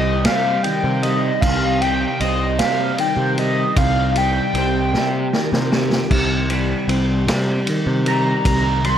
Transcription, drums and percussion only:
0.25 snare loud
0.25 ride loud
0.64 ride medium
1.03 ride medium
1.42 kick loud
1.42 crash medium
1.82 ride medium
2.20 ride medium
2.59 snare loud
2.59 ride medium
2.98 ride medium
3.38 ride medium
3.77 kick loud
3.77 ride medium
4.16 ride medium
4.55 ride medium
4.94 snare medium
5.33 snare medium
5.53 snare medium
5.72 snare loud
5.92 snare medium
6.11 kick loud
6.11 crash loud
6.50 ride medium
6.89 ride medium
7.28 snare loud
7.28 ride medium
7.67 ride medium
8.06 ride medium
8.45 kick loud
8.45 ride loud
8.84 ride medium

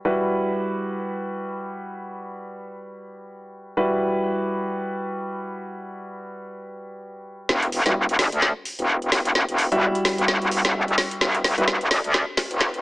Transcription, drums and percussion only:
7.49 snare soft
7.62 closed hi-hat medium
7.72 open hi-hat loud
7.86 snare soft
7.86 closed hi-hat medium
8.09 closed hi-hat medium
8.19 snare medium
8.19 open hi-hat loud
8.32 closed hi-hat medium
8.42 snare medium
8.65 open hi-hat loud
8.79 closed hi-hat medium
9.02 closed hi-hat soft
9.12 snare medium
9.12 open hi-hat loud
9.25 closed hi-hat medium
9.35 snare medium
9.49 closed hi-hat medium
9.58 open hi-hat loud
9.72 closed hi-hat medium
9.95 closed hi-hat medium
10.05 snare medium
10.05 open hi-hat loud
10.18 closed hi-hat medium
10.28 snare medium
10.42 closed hi-hat soft
10.51 open hi-hat loud
10.65 snare medium
10.65 closed hi-hat medium
10.88 closed hi-hat soft
10.98 snare medium
10.98 open hi-hat loud
11.11 closed hi-hat medium
11.21 snare medium
11.35 closed hi-hat medium
11.44 snare medium
11.44 open hi-hat loud
11.58 closed hi-hat medium
11.68 snare medium
11.81 closed hi-hat medium
11.91 snare medium
11.91 open hi-hat loud
12.04 closed hi-hat medium
12.14 snare medium
12.37 snare medium
12.37 open hi-hat loud
12.51 closed hi-hat medium
12.61 snare medium
12.74 closed hi-hat soft

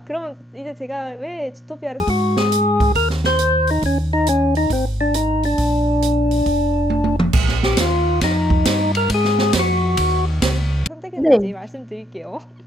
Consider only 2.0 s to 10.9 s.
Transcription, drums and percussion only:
2.07 kick soft
2.07 open hi-hat soft
2.37 snare medium
2.52 closed hi-hat medium
2.80 kick medium
2.80 open hi-hat soft
2.95 kick soft
2.95 open hi-hat soft
3.10 snare soft
3.24 snare soft
3.39 closed hi-hat medium
3.67 open hi-hat soft
3.82 kick soft
3.82 open hi-hat soft
4.27 closed hi-hat medium
4.55 open hi-hat soft
4.70 kick soft
4.70 open hi-hat soft
5.14 closed hi-hat medium
5.43 open hi-hat soft
5.58 kick soft
5.58 open hi-hat soft
6.02 closed hi-hat medium
6.31 open hi-hat soft
6.46 kick soft
6.46 open hi-hat soft
6.90 high tom soft
7.04 high tom medium
7.19 mid tom medium
7.33 kick medium
7.33 crash medium
7.48 snare soft
7.63 snare soft
7.77 kick soft
7.77 snare medium
7.77 hi-hat pedal medium
7.77 ride medium
8.21 kick soft
8.21 snare soft
8.21 ride medium
8.50 kick medium
8.65 kick soft
8.65 snare medium
8.65 hi-hat pedal medium
8.65 ride medium
8.95 ride soft
9.10 kick soft
9.10 ride medium
9.25 snare soft
9.39 snare soft
9.53 kick soft
9.53 snare medium
9.53 hi-hat pedal medium
9.53 ride medium
9.97 kick soft
9.97 ride medium
10.42 kick soft
10.42 snare medium
10.42 hi-hat pedal medium
10.42 ride medium

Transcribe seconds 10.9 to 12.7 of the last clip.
선택했는지 네. 말씀드릴게요.